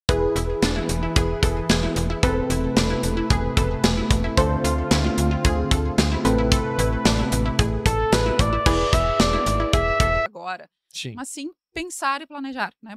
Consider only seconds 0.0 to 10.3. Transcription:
0.09 fm bass E1, analog synth pad E3 E4 G#4 B4, synth keys E4 G#4 B4, synth arpeggio sound G#4, kick, closed hi-hat
0.36 fm bass E1, synth arpeggio sound E4, closed hi-hat
0.62 fm bass E1, synth arpeggio sound D4, snare, closed hi-hat
0.76 synth arpeggio sound E4
0.89 fm bass E1, closed hi-hat
1.03 synth arpeggio sound E4
1.16 fm bass E1, synth arpeggio sound G#4, kick, closed hi-hat
1.43 fm bass E1, synth arpeggio sound A4, kick, closed hi-hat
1.69 fm bass E1, synth arpeggio sound G#4, snare, closed hi-hat
1.83 synth arpeggio sound E4
1.96 fm bass E1, closed hi-hat
2.10 synth arpeggio sound E4
2.23 fm bass E1, analog synth pad C3 A3 B4, synth keys C4 A4 B4, synth arpeggio sound A4, kick, closed hi-hat
2.50 fm bass E1, synth arpeggio sound E4, closed hi-hat
2.77 fm bass E1, synth arpeggio sound D4, snare, closed hi-hat
2.90 synth arpeggio sound E4
3.03 fm bass E1, closed hi-hat
3.17 synth arpeggio sound E4
3.30 fm bass E1, synth arpeggio sound G#4, kick, closed hi-hat
3.57 fm bass E1, synth arpeggio sound A4, kick, closed hi-hat
3.84 fm bass E1, synth arpeggio sound G#4, snare, closed hi-hat
3.97 synth arpeggio sound E4
4.11 fm bass E1, kick, closed hi-hat
4.24 synth arpeggio sound E4
4.37 fm bass D2, analog synth pad D3 C4 F4, synth keys D4 F4 C5, synth arpeggio sound A4, kick, closed hi-hat
4.64 fm bass D2, synth arpeggio sound F4, closed hi-hat
4.91 fm bass D2, synth arpeggio sound E4, snare, closed hi-hat
5.04 synth arpeggio sound F4
5.18 fm bass D2, closed hi-hat
5.31 synth arpeggio sound F4
5.45 fm bass D2, synth arpeggio sound G#4, kick, closed hi-hat
5.71 fm bass D2, synth arpeggio sound A4, kick, closed hi-hat
5.98 fm bass D2, synth arpeggio sound G#4, snare, closed hi-hat
6.12 synth arpeggio sound E4
6.25 fm bass A1, analog synth pad C3 A3 B4, synth keys C4 A4 B4, closed hi-hat
6.38 synth arpeggio sound E4
6.52 synth arpeggio sound A4, kick, closed hi-hat
6.79 fm bass A1, synth arpeggio sound E4, closed hi-hat
7.05 fm bass A1, synth arpeggio sound D4, snare, closed hi-hat
7.19 synth arpeggio sound E4
7.32 fm bass A1, closed hi-hat
7.46 synth arpeggio sound E4
7.59 fm bass A1, synth arpeggio sound G#4, kick, closed hi-hat
7.86 fm bass A1, analog synth lead A4, synth arpeggio sound A4, kick, closed hi-hat
8.12 fm bass A1, synth arpeggio sound G#4, analog synth lead B4, snare, closed hi-hat
8.26 synth arpeggio sound E4
8.39 fm bass A1, analog synth lead D5, kick, closed hi-hat
8.53 synth arpeggio sound E4
8.66 fm bass E1, synth keys E4 G#4 B4, synth arpeggio sound G#4, kick, crash
8.93 fm bass E1, synth arpeggio sound E4, analog synth lead E5, kick, closed hi-hat
9.20 fm bass E1, synth arpeggio sound D4, analog synth lead D5, snare, closed hi-hat
9.33 synth arpeggio sound E4
9.46 fm bass G#1, closed hi-hat
9.60 synth arpeggio sound E4
9.73 fm bass E1, synth arpeggio sound G#4, analog synth lead E5, kick, closed hi-hat
10.00 fm bass E1, synth arpeggio sound A4, analog synth lead E5, kick, closed hi-hat

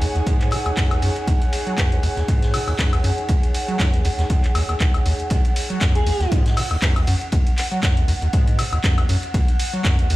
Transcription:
Already playing: analog synth pad D#4 G#4 C#5 G#5, ambient pad F#5
0.01 acid bass D#2, open hi-hat, ride
0.15 acid bass D#2, closed hi-hat
0.26 acid bass G#2, kick, closed hi-hat, ride
0.40 clap, closed hi-hat, ride
0.51 acid bass D#3, open hi-hat, ride, high woodblock
0.66 acid bass D#2, closed hi-hat, high woodblock
0.76 acid bass F#2, kick, snare, clap, closed hi-hat, ride
0.91 acid bass D#2, closed hi-hat, high woodblock
1.02 acid bass F#2, open hi-hat, ride
1.16 closed hi-hat, ride
1.27 acid bass D#2, kick, closed hi-hat, ride
1.42 closed hi-hat
1.52 open hi-hat, ride
1.67 acid bass F#3, closed hi-hat
1.78 acid bass F#2, kick, snare, clap, closed hi-hat, ride
1.92 acid bass D#2, closed hi-hat
2.03 acid bass D#2, open hi-hat, ride
2.17 acid bass D#2, snare, closed hi-hat
2.28 acid bass G#2, kick, closed hi-hat, ride
2.42 snare, closed hi-hat
2.54 acid bass D#3, open hi-hat, high woodblock
2.67 acid bass D#2, closed hi-hat, high woodblock
2.78 acid bass F#2, kick, snare, clap, closed hi-hat, ride
2.93 acid bass D#2, closed hi-hat, high woodblock
3.04 acid bass F#2, open hi-hat, ride
3.18 closed hi-hat
3.28 acid bass D#2, kick, closed hi-hat, ride
3.43 closed hi-hat
3.54 open hi-hat, ride
3.68 acid bass F#3, closed hi-hat
3.79 acid bass F#2, kick, snare, clap, closed hi-hat, ride
3.93 acid bass D#2, closed hi-hat
4.05 acid bass D#2, open hi-hat, ride
4.19 acid bass D#2, snare, closed hi-hat
4.30 acid bass G#2, kick, closed hi-hat, ride
4.43 clap, closed hi-hat, ride
4.55 acid bass D#2, open hi-hat, ride, high woodblock
4.69 acid bass D#2, closed hi-hat, high woodblock
4.80 acid bass D#2, kick, clap, closed hi-hat, ride
4.94 acid bass D#2, closed hi-hat, high woodblock
5.05 acid bass D#2, open hi-hat, ride
5.20 closed hi-hat
5.30 acid bass D#2, ambient pad F#5, kick, closed hi-hat, ride
5.45 closed hi-hat
5.56 open hi-hat, ride
5.70 acid bass F#3, closed hi-hat
5.81 acid bass F#2, kick, snare, clap, closed hi-hat, ride
5.95 acid bass D#2, digital synth lead G#4, closed hi-hat
6.06 acid bass D#2, open hi-hat, ride
6.20 acid bass D#2, snare, closed hi-hat
6.32 acid bass G#2, kick, closed hi-hat, ride
6.46 snare, closed hi-hat
6.56 acid bass D#3, open hi-hat, high woodblock
6.71 acid bass D#2, closed hi-hat, high woodblock
6.82 acid bass F#2, kick, snare, clap, closed hi-hat, ride
6.96 acid bass D#2, closed hi-hat, high woodblock
7.07 acid bass F#2, open hi-hat, ride
7.21 closed hi-hat
7.32 acid bass D#2, kick, closed hi-hat, ride
7.47 closed hi-hat
7.57 clap, open hi-hat, ride
7.72 acid bass F#3, closed hi-hat
7.83 acid bass F#2, kick, snare, clap, closed hi-hat, ride
7.97 acid bass D#2, closed hi-hat
8.08 acid bass D#2, open hi-hat, ride
8.22 acid bass D#2, closed hi-hat
8.33 acid bass G#2, kick, closed hi-hat, ride
8.47 closed hi-hat, ride
8.58 acid bass D#3, open hi-hat, ride, high woodblock
8.72 acid bass D#2, closed hi-hat, high woodblock
8.84 acid bass F#2, kick, snare, clap, closed hi-hat, ride
8.98 acid bass D#2, closed hi-hat, high woodblock
9.09 acid bass F#2, open hi-hat, ride
9.23 closed hi-hat, ride
9.34 acid bass D#2, kick, closed hi-hat, ride
9.48 closed hi-hat
9.59 open hi-hat, ride
9.73 acid bass F#3, closed hi-hat
9.84 acid bass F#2, kick, snare, clap, closed hi-hat, ride
9.99 acid bass D#2, closed hi-hat
10.10 acid bass D#2, open hi-hat, ride

